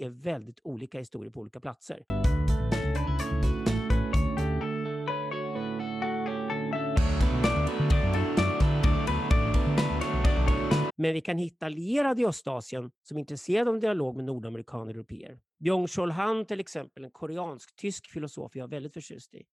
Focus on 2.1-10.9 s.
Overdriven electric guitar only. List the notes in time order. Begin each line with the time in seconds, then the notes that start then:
6.96 D3 F#3 A3 D4
7.19 F#3 A3 D4
7.43 D3 F#3 A3 D4
7.67 D3 F#3 A3 D4
7.90 D3 F#3 A3 D4
8.14 F#3 A3 D4
8.38 D3 F#3 A3 D4
8.61 F#3 A3 D4
8.83 D3 F#3 A3 D4
9.07 F#3 A3 D4
9.30 D3 F#3 A3 D4
9.54 F#3 A3 D4
9.77 D3 F#3 A3 D4
10.00 D3 F#3 A3 D4
10.24 D3 F#3 A3 D4
10.48 F#3 A3 D4
10.71 D3 F#3 A3 D4